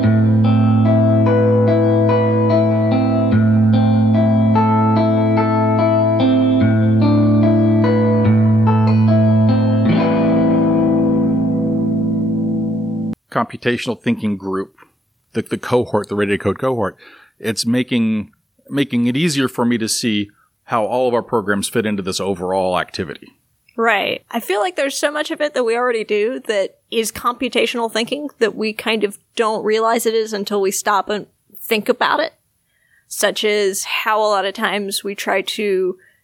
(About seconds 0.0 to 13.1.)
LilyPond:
\new Staff \with { instrumentName = "Clean electric guitar" } { \time 4/4 \key a \minor \tempo 4 = 73 <a, c' e' b'>8 c'8 e'8 b'8 e'8 b'8 e'8 c'8 | a,8 c'8 e'8 a'8 e'8 a'8 e'8 c'8 | a,8 d'8 e'8 b'8 a,8 a'16 b'16 e'8 c'8 | <a, e g c' e' b'>1 | }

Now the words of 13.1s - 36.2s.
computational thinking group, the, the cohort, the Ready to Code cohort, it's making, making it easier for me to see how all of our programs fit into this overall activity. Right. I feel like there's so much of it that we already do that is computational thinking that we kind of don't realize it is until we stop and think about it. Such as how a lot of times we try to